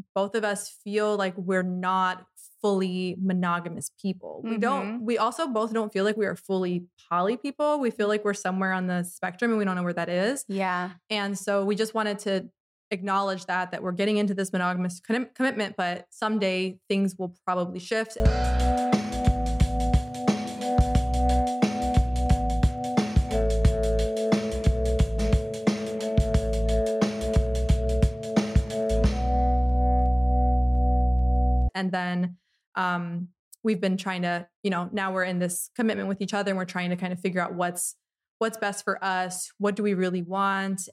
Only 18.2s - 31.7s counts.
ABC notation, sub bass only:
X:1
M:4/4
L:1/16
Q:"Swing 16ths" 1/4=89
K:Amix
V:1 name="Sub bass" clef=bass
B,,,3 z2 A,,, A,,,2 A,,,2 z4 z A,,, | B,,,3 z2 B,,, B,,,2 A,,,2 z4 A,,,2- | A,,,3 z2 B,,, B,,,2 A,,,2 z4 z ^G,,, | A,,,3 z2 B,,, B,,,2 B,,,2 z4 z A,,, |
B,,,16 |]